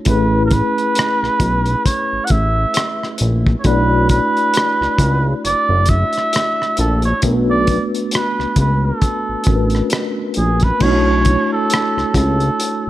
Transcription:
0.05 analog synth bass A1, tine electric piano A3 C4 E4 G#4 B4, muted trumpet B4, kick, closed hi-hat
0.13 tine electric piano C#4
0.46 muted trumpet A#4
0.51 muted trumpet B4, kick, closed hi-hat
0.78 closed hi-hat
0.95 cross-stick, closed hi-hat
1.22 analog synth bass B1, cross-stick
1.40 analog synth bass B1, kick, closed hi-hat
1.66 closed hi-hat
1.86 muted trumpet C#5, kick, closed hi-hat
2.13 analog synth bass A1
2.25 muted trumpet F#5, closed hi-hat
2.30 analog synth bass A1, muted trumpet E5, kick
2.74 cross-stick, closed hi-hat
3.03 cross-stick
3.18 analog synth bass A#1, closed hi-hat
3.47 kick
3.60 muted trumpet C#5
3.64 analog synth bass B1, tine electric piano A3 D4 E4 F#4 D5, muted trumpet B4, kick, closed hi-hat
4.09 muted trumpet B4, kick, closed hi-hat
4.37 closed hi-hat
4.54 cross-stick, closed hi-hat
4.81 analog synth bass C#2, cross-stick
4.99 analog synth bass C#2, kick, cross-stick, closed hi-hat
5.45 analog synth bass F#1, muted trumpet D5, closed hi-hat
5.69 analog synth bass F#1
5.86 muted trumpet E5, kick, closed hi-hat
6.13 closed hi-hat
6.18 cross-stick
6.33 cross-stick, closed hi-hat
6.62 cross-stick
6.77 analog synth bass A#1, muted trumpet A4, closed hi-hat
7.02 muted trumpet C#5, closed hi-hat
7.22 analog synth bass B1, tine electric piano A3 B3 D4 F#4 A#4, kick, closed hi-hat
7.32 tine electric piano B4
7.50 muted trumpet D5
7.67 kick, closed hi-hat
7.95 closed hi-hat
8.11 muted trumpet B4, cross-stick, closed hi-hat
8.39 analog synth bass C#2, cross-stick
8.56 analog synth bass C#2, kick, closed hi-hat
8.60 muted trumpet B4
8.85 muted trumpet A4
9.02 kick, closed hi-hat
9.29 analog synth bass A1
9.44 analog synth bass A1, tine electric piano A3 C#4, kick, closed hi-hat
9.48 tine electric piano D4 F#4 A#4
9.55 tine electric piano B4
9.70 closed hi-hat
9.75 cross-stick
9.90 cross-stick, closed hi-hat
10.34 analog synth bass A#1, muted trumpet G#4, closed hi-hat
10.60 muted trumpet B4, kick, closed hi-hat
10.80 analog synth bass B1, tine electric piano A3 D4 E4 F#4 C#5, muted trumpet C#5, kick, crash
11.25 kick, closed hi-hat
11.53 muted trumpet A4
11.70 cross-stick, closed hi-hat
11.97 analog synth bass C#2, cross-stick
12.14 analog synth bass C#2, muted trumpet A4, kick, cross-stick, closed hi-hat
12.40 closed hi-hat
12.60 closed hi-hat

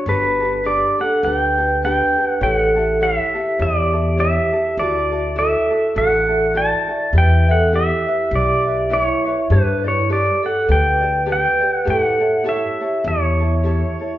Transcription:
Already playing: pedal steel guitar C#5
0.06 upright bass G1, ukulele D4 G4 A4 B4, vibraphone D4, pedal steel guitar B4
0.40 ukulele D4 G4 A4
0.64 ukulele D4 G4 A4 B4, vibraphone G4, pedal steel guitar D5
0.99 ukulele D4 G4 A4, vibraphone A4, pedal steel guitar F#5
1.23 upright bass D2, ukulele D4 G4 A4 B4, vibraphone B4, pedal steel guitar F#5
1.36 pedal steel guitar G5
1.58 ukulele D4 G4 A4
1.82 ukulele D4 G4 A4 B4, vibraphone B4, pedal steel guitar G5
2.18 ukulele D4 G4 A4
2.28 pedal steel guitar F#5
2.41 upright bass A1, ukulele E4 G4 A4 C#5, vibraphone A4, pedal steel guitar G5
2.54 pedal steel guitar F#5
2.76 ukulele E4 G4 A4
3.00 ukulele E4 G4 A4 C#5, vibraphone G4, pedal steel guitar E5
3.34 ukulele E4 G4 A4
3.58 upright bass E2, ukulele E4 G4 A4 C#5, vibraphone G4, pedal steel guitar D5
3.93 ukulele E4 G4 A4
4.17 ukulele E4 G4 A4 C#5, vibraphone G4, pedal steel guitar E5
4.53 ukulele E4 G4 A4
4.77 upright bass D2, ukulele E4 F#4 A4 D5, vibraphone F#4, pedal steel guitar D5
5.12 ukulele E4 F#4 A4
5.35 ukulele E4 F#4 A4 D5, vibraphone A4, pedal steel guitar E5
5.70 ukulele E4 F#4 A4
5.94 upright bass A1, ukulele E4 F#4 A4 D5, vibraphone A4, pedal steel guitar F#5
6.28 ukulele E4 F#4 A4
6.54 ukulele E4 F#4 A4 D5, vibraphone D5, pedal steel guitar A5
6.88 ukulele E4 F#4 A4
7.13 upright bass E2, ukulele E4 G4 B4 E5, vibraphone B4
7.18 pedal steel guitar G5
7.47 ukulele E4 B4 E5, vibraphone A4
7.51 pedal steel guitar F#5
7.72 ukulele E4 G4 B4 E5, pedal steel guitar E5
8.07 ukulele E4 B4 E5
8.31 upright bass B1, ukulele E4 G4 B4 E5, vibraphone G4
8.36 pedal steel guitar D5
8.66 ukulele E4 B4 E5
8.89 ukulele E4 G4 B4 E5
8.93 pedal steel guitar C#5
9.25 ukulele E4 B4 E5
9.50 upright bass G2, vibraphone D4, ukulele G4 A4 B4 D5, pedal steel guitar B4
9.84 vibraphone E4, ukulele G4 A4 D5
9.88 pedal steel guitar C#5
10.09 ukulele G4 A4 B4 D5, vibraphone G4, pedal steel guitar D5
10.43 ukulele G4 A4 D5, vibraphone A4, pedal steel guitar F#5
10.67 upright bass D2, ukulele G4 A4 B4 D5, vibraphone B4
10.72 pedal steel guitar G5
11.01 ukulele G4 A4 D5
11.26 ukulele G4 A4 B4 D5, vibraphone B4
11.32 pedal steel guitar G5
11.61 ukulele G4 A4 D5
11.74 pedal steel guitar F#5
11.85 upright bass A2, ukulele E4 G4 A4 C#5
11.90 vibraphone A4, pedal steel guitar F#5
12.19 ukulele E4 A4 C#5
12.44 ukulele E4 G4 A4 C#5, vibraphone G4
12.49 pedal steel guitar E5
12.80 ukulele E4 A4 C#5
13.04 upright bass E2, ukulele E4 G4 A4 C#5, vibraphone E4, pedal steel guitar C#5
13.39 ukulele E4 A4 C#5
13.63 ukulele E4 G4 A4 C#5
14.00 ukulele E4 A4 C#5

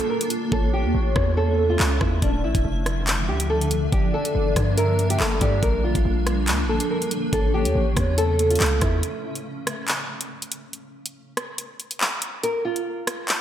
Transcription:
Already playing: ambient pad A#3 D4 F4
0.10 nylon-string guitar A#4
0.21 closed hi-hat
0.30 closed hi-hat
0.52 808-style bass A1, ambient pad A3 C#4 E5, nylon-string guitar A4, soft synth lead C#5, kick
0.73 nylon-string guitar G4
0.84 808-style bass E2
0.95 808-style bass A1
1.16 808-style bass E2, kick, cross-stick
1.37 nylon-string guitar A4
1.58 soft synth lead A4
1.70 nylon-string guitar F4
1.80 808-style bass C#2, clap
2.01 808-style bass E2, nylon-string guitar E4, kick, cross-stick
2.22 808-style bass D1, ambient pad D3 F3 D4, nylon-string guitar D4, kick, closed hi-hat
2.44 808-style bass A1, nylon-string guitar E4
2.55 808-style bass D1, kick, closed hi-hat
2.65 808-style bass F1
2.86 cross-stick, closed hi-hat
3.07 clap, closed hi-hat
3.29 808-style bass D2, nylon-string guitar G4
3.40 closed hi-hat
3.50 nylon-string guitar A4
3.61 closed hi-hat
3.71 closed hi-hat
3.92 808-style bass G1, ambient pad G3 A#3 A5, nylon-string guitar G4, soft synth lead D5, kick, closed hi-hat
4.14 nylon-string guitar A4
4.25 closed hi-hat
4.35 808-style bass G1
4.56 808-style bass G2, kick, cross-stick, closed hi-hat
4.77 nylon-string guitar A#4, soft synth lead E5, closed hi-hat
4.99 closed hi-hat
5.10 nylon-string guitar G4, closed hi-hat
5.20 808-style bass G1, nylon-string guitar A4, clap
5.41 808-style bass G2, nylon-string guitar G4, soft synth lead D5, kick, closed hi-hat
5.63 808-style bass A#1, ambient pad F3 A#3, nylon-string guitar A#4, kick, closed hi-hat
5.84 nylon-string guitar F4
5.95 808-style bass A#1, kick, closed hi-hat
6.05 808-style bass A#1
6.27 cross-stick, closed hi-hat
6.48 808-style bass C#2, clap, closed hi-hat
6.64 808-style bass A#1
6.69 nylon-string guitar A4
6.80 closed hi-hat
6.91 nylon-string guitar A#4
7.02 closed hi-hat
7.11 closed hi-hat
7.33 808-style bass A1, ambient pad C#3 A3 C#4, nylon-string guitar A4, soft synth lead C#5, kick, closed hi-hat
7.54 nylon-string guitar G4
7.65 808-style bass E2, closed hi-hat
7.75 808-style bass A1
7.97 808-style bass E2, kick, cross-stick, closed hi-hat
8.18 nylon-string guitar A4, closed hi-hat
8.39 soft synth lead A4, closed hi-hat
8.50 nylon-string guitar F4, closed hi-hat
8.55 closed hi-hat
8.60 808-style bass C#2, clap, closed hi-hat
8.66 closed hi-hat
8.81 808-style bass E2, nylon-string guitar E4, kick, cross-stick, closed hi-hat
9.03 closed hi-hat
9.35 closed hi-hat
9.67 cross-stick, closed hi-hat
9.88 clap, closed hi-hat
10.21 closed hi-hat
10.42 closed hi-hat
10.52 closed hi-hat
10.73 closed hi-hat
11.06 closed hi-hat
11.37 cross-stick, closed hi-hat
11.58 closed hi-hat
11.80 closed hi-hat
11.91 closed hi-hat
12.01 clap
12.22 closed hi-hat
12.43 nylon-string guitar A#4, closed hi-hat
12.65 nylon-string guitar F4
12.76 closed hi-hat
13.07 cross-stick, closed hi-hat
13.28 clap, closed hi-hat

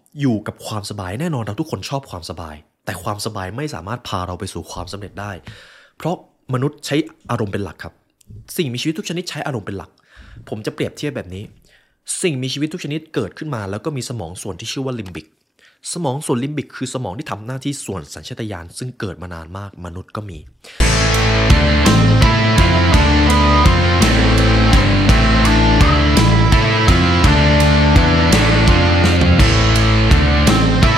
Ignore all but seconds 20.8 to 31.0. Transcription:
Already playing: overdriven electric guitar A2 E3
20.80 picked electric bass A1, overdriven electric guitar A3
21.14 ride
21.50 picked electric bass D2, overdriven electric guitar D3 A3 D4, kick, ride
21.85 picked electric bass A1, overdriven electric guitar A2 E3, lead electric guitar C4 C5, snare, ride
22.21 picked electric bass A2, overdriven electric guitar A3 E4 A4, lead electric guitar E4 E5, kick, ride
22.56 picked electric bass F2, overdriven electric guitar F3 C4 F4, kick, ride
22.92 picked electric bass D2, overdriven electric guitar D3 A3 D4, lead electric guitar D4 D5, kick, ride
23.28 lead electric guitar B3 B4, ride
23.64 picked electric bass F2, overdriven electric guitar F3 C4 F4, lead electric guitar C4 C5, kick, ride
24.00 picked electric bass A1, overdriven electric guitar A2 E3 A3, lead electric guitar C4 C5, snare, ride
24.38 ride
24.71 picked electric bass G1, overdriven electric guitar G2 D3 G3, kick, ride
25.08 picked electric bass A1, overdriven electric guitar A2 E3 A3, lead electric guitar C4 C5, kick, ride
25.45 lead electric guitar D4 D5, ride
25.80 picked electric bass D2, overdriven electric guitar D3 A3 D4, lead electric guitar E4 E5, kick, ride
26.16 picked electric bass A1, overdriven electric guitar A2 E3, snare, ride
26.52 picked electric bass A2, overdriven electric guitar A3 E4 A4, kick, ride
26.88 picked electric bass F2, overdriven electric guitar F3 C4 F4, lead electric guitar E4 E5, kick, ride
27.23 picked electric bass D2, overdriven electric guitar D3 A3 D4, lead electric guitar D4, kick, ride
27.27 lead electric guitar D5
27.60 ride
27.96 picked electric bass E2, overdriven electric guitar E3 B3 E4, kick, ride
28.30 picked electric bass A1, overdriven electric guitar A2 E3 A3, snare, ride
28.67 picked electric bass F2, overdriven electric guitar F3 C4 F4, kick, ride
29.04 snare
29.21 floor tom
29.39 picked electric bass A1, overdriven electric guitar A2 E3 A3, kick, crash
29.76 ride
30.10 picked electric bass D2, overdriven electric guitar D3 A3 D4, kick, ride
30.45 picked electric bass A1, overdriven electric guitar A2 E3, lead electric guitar C4, snare, ride
30.50 lead electric guitar C5
30.82 picked electric bass A2, overdriven electric guitar A3 E4 A4, lead electric guitar E4 E5, kick, ride

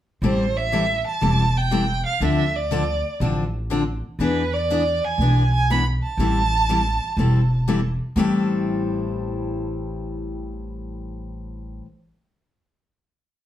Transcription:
0.22 upright bass A1, steel-string acoustic guitar E3 G3 C4 E4 A4, violin C5
0.57 violin E5
0.72 steel-string acoustic guitar E3 G3 C4 E4 A4
1.07 violin A5
1.21 upright bass E1, steel-string acoustic guitar E3 G3 C4 E4 A4
1.57 violin G5
1.71 steel-string acoustic guitar E3 G3 C4 E4 A4
2.06 violin F5
2.20 upright bass D2, steel-string acoustic guitar D3 F3 C4 D4 A4
2.25 violin E5
2.56 violin D5
2.71 steel-string acoustic guitar D3 F3 C4 D4 A4
3.20 upright bass A1, steel-string acoustic guitar D3 F3 C4 D4 A4
3.70 steel-string acoustic guitar D3 F3 C4 D4 A4
4.19 upright bass E2, steel-string acoustic guitar E3 B3 D4 G#4, violin B4
4.54 violin D5
4.70 steel-string acoustic guitar E3 B3 D4 G#4
5.05 violin G#5
5.18 upright bass B1, steel-string acoustic guitar E3 B3 D4 G#4
5.54 violin G#5
5.70 steel-string acoustic guitar E3 B3 D4 G#4, violin B5
6.03 violin A5
6.17 upright bass A1, steel-string acoustic guitar E3 G3 C4 E4 A4
6.69 steel-string acoustic guitar E3 G3 C4 E4 A4
7.17 upright bass E1, steel-string acoustic guitar E3 G3 C4 E4 A4
7.68 steel-string acoustic guitar E3 G3 C4 E4 A4
8.16 upright bass A1, steel-string acoustic guitar A2 E3 G3 C4 E4 A4

